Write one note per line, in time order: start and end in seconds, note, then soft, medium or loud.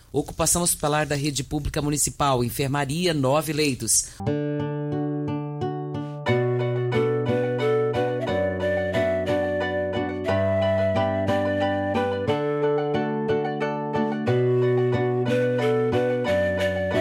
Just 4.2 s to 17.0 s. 4.26 6.23 D3 medium
4.60 4.92 D4 soft
4.92 5.25 F#4 soft
5.28 5.60 D4 soft
5.61 5.93 F#4 soft
5.94 6.26 D4 soft
6.26 8.24 B2 medium
6.26 6.90 F#4 medium
6.26 6.58 B4 medium
6.26 6.59 D5 medium
6.26 6.59 F#5 medium
6.59 6.76 B4 soft
6.59 6.76 D5 medium
6.59 6.75 F#5 medium
6.76 6.91 D5 soft
6.76 6.91 F#5 soft
6.92 7.27 B3 soft
6.92 7.27 D4 soft
6.92 7.24 A4 medium
6.92 7.24 B4 medium
6.92 7.25 D5 medium
6.92 7.26 F#5 medium
6.96 7.28 F#4 soft
7.26 7.92 B3 soft
7.26 7.92 D4 soft
7.26 7.93 F#4 soft
7.26 7.43 B4 soft
7.26 7.58 B4 medium
7.26 7.43 D5 soft
7.26 7.42 F#5 medium
7.43 7.58 D5 soft
7.43 7.59 F#5 soft
7.58 7.91 A4 medium
7.58 7.92 B4 medium
7.58 7.93 D5 medium
7.58 7.93 F#5 medium
7.93 8.59 B3 soft
7.93 8.59 D4 soft
7.93 8.59 F#4 soft
7.93 8.10 B4 soft
7.93 8.22 B4 medium
7.93 8.08 D5 medium
7.93 8.07 F#5 medium
8.08 8.26 D5 soft
8.08 8.26 F#5 soft
8.21 8.28 E5 medium
8.26 10.24 F#2 medium
8.26 8.58 B4 medium
8.26 8.60 D5 medium
8.26 8.59 D5 medium
8.26 8.60 F#5 medium
8.60 8.77 B4 medium
8.60 8.76 D5 medium
8.60 8.95 D5 medium
8.60 8.76 F#5 soft
8.77 8.92 D5 soft
8.77 8.94 F#5 soft
8.93 9.27 B3 soft
8.93 9.28 D4 soft
8.93 9.28 F#4 soft
8.93 9.27 B4 medium
8.93 9.27 D5 medium
8.93 9.28 E5 medium
8.93 9.28 F#5 medium
9.26 9.92 B3 soft
9.26 9.93 D4 soft
9.26 9.93 F#4 soft
9.26 9.44 B4 soft
9.26 10.01 D5 medium
9.26 9.43 D5 medium
9.26 9.41 F#5 medium
9.43 9.60 D5 soft
9.43 9.60 F#5 soft
9.60 9.92 B4 medium
9.60 9.92 D5 medium
9.60 9.93 F#5 medium
9.93 10.27 B3 soft
9.93 10.27 D4 soft
9.93 10.27 F#4 soft
9.93 10.10 B4 medium
9.93 10.09 D5 medium
9.93 10.08 F#5 medium
10.09 10.27 D5 soft
10.09 10.26 F#5 soft
10.25 12.23 G2 medium
10.25 10.61 G4 medium
10.25 10.60 B4 medium
10.25 10.61 D5 medium
10.25 11.28 E5 loud
10.25 10.60 G5 medium
10.25 10.61 B5 medium
10.62 10.78 B4 medium
10.62 10.77 D5 medium
10.62 10.78 G5 soft
10.62 10.77 B5 medium
10.78 10.95 B4 soft
10.78 10.94 D5 soft
10.78 10.94 B5 soft
10.95 11.27 B3 soft
10.95 11.27 D4 soft
10.95 11.27 G4 soft
10.95 11.28 G4 medium
10.95 11.27 B4 medium
10.95 11.27 D5 medium
10.95 11.27 G5 medium
10.95 11.28 B5 medium
11.27 11.92 B3 soft
11.27 11.92 D4 soft
11.27 11.92 G4 soft
11.27 11.44 B4 soft
11.27 11.97 D5 medium
11.27 11.44 D5 medium
11.27 11.44 G5 soft
11.27 11.44 B5 medium
11.45 11.60 B4 soft
11.45 11.60 D5 soft
11.45 11.61 B5 soft
11.60 11.93 G4 medium
11.60 11.94 B4 medium
11.60 11.94 D5 medium
11.60 11.94 G5 medium
11.60 11.94 B5 medium
11.94 12.26 B3 soft
11.94 12.26 D4 soft
11.94 12.26 G4 soft
11.94 12.29 B4 medium
11.94 12.11 B4 medium
11.94 12.11 D5 soft
11.94 12.11 G5 medium
11.94 12.10 B5 medium
12.12 12.28 B4 soft
12.12 12.27 D5 soft
12.12 12.27 B5 soft
12.27 14.23 D3 medium
12.27 13.02 A4 medium
12.27 12.61 A4 medium
12.27 12.61 D5 medium
12.27 12.61 F#5 medium
12.62 12.78 A4 soft
12.62 12.78 D5 medium
12.62 12.77 F#5 medium
12.78 12.93 D5 soft
12.78 12.93 F#5 soft
12.94 13.27 A3 soft
12.94 13.27 D4 soft
12.94 13.29 F#4 soft
12.94 13.27 A4 medium
12.94 13.27 D5 medium
12.94 13.27 F#5 medium
13.28 13.92 A3 soft
13.28 13.92 D4 soft
13.28 13.93 F#4 soft
13.28 13.44 A4 medium
13.28 13.44 D5 medium
13.28 13.43 F#5 medium
13.45 13.60 D5 soft
13.45 13.61 F#5 soft
13.61 13.92 A4 medium
13.61 13.93 D5 medium
13.61 13.94 F#5 medium
13.93 14.26 A3 soft
13.93 14.27 D4 soft
13.93 14.27 F#4 soft
13.93 14.10 A4 medium
13.93 14.10 D5 medium
13.93 14.11 F#5 medium
14.12 14.26 D5 soft
14.12 14.27 F#5 soft
14.27 16.22 B2 medium
14.27 15.22 F#4 medium
14.27 14.60 B4 medium
14.27 14.60 D5 medium
14.27 14.60 F#5 medium
14.61 14.77 B4 soft
14.61 14.77 D5 soft
14.61 14.76 F#5 soft
14.77 14.92 D5 soft
14.77 14.93 F#5 medium
14.92 15.26 B3 soft
14.92 15.27 D4 soft
14.92 15.27 F#4 soft
14.92 15.24 B4 medium
14.92 15.25 D5 medium
14.92 15.26 F#5 medium
15.25 15.91 B3 soft
15.25 15.91 D4 soft
15.25 15.92 F#4 soft
15.25 15.42 B4 soft
15.25 15.63 B4 medium
15.25 15.42 D5 medium
15.25 15.41 F#5 soft
15.42 15.58 D5 soft
15.42 15.58 F#5 soft
15.58 15.92 A4 medium
15.58 15.91 B4 medium
15.58 15.92 D5 medium
15.58 15.92 F#5 medium
15.92 16.57 B3 soft
15.92 16.57 D4 soft
15.92 16.57 F#4 soft
15.92 16.09 B4 soft
15.92 16.24 B4 medium
15.92 16.09 D5 medium
15.92 16.09 F#5 medium
16.10 16.24 D5 soft
16.10 16.25 F#5 soft
16.24 17.01 F#2 medium
16.24 16.56 B4 medium
16.24 16.57 D5 medium
16.24 16.58 F#5 medium
16.57 16.75 B4 soft
16.57 16.76 D5 medium
16.57 16.96 D5 medium
16.57 16.75 F#5 medium
16.76 16.90 D5 soft
16.76 16.91 F#5 soft
16.91 17.01 B3 soft
16.91 17.01 D4 soft
16.91 17.01 B4 medium
16.91 17.01 D5 medium
16.91 17.01 E5 medium
16.91 17.01 F#5 medium
16.95 17.01 F#4 soft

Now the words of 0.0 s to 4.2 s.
Ocupação hospitalar da rede pública municipal: enfermaria, 9 leitos.